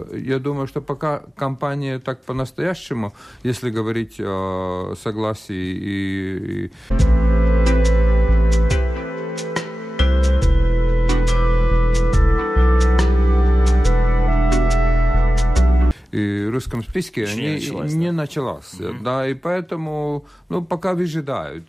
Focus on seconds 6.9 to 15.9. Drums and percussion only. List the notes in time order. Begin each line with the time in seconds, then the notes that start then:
6.99 kick, cabasa
7.66 cabasa
7.85 cabasa
8.52 cabasa
8.70 kick, cabasa
9.38 cabasa
9.56 cross-stick, cabasa
10.23 cabasa
10.42 kick, cabasa
11.09 cabasa
11.27 cabasa
11.95 cabasa
12.13 kick, cabasa
12.81 cabasa
12.99 cross-stick, cabasa
13.67 cabasa
13.85 cabasa
14.52 cabasa
14.71 cabasa
15.38 cabasa
15.56 cabasa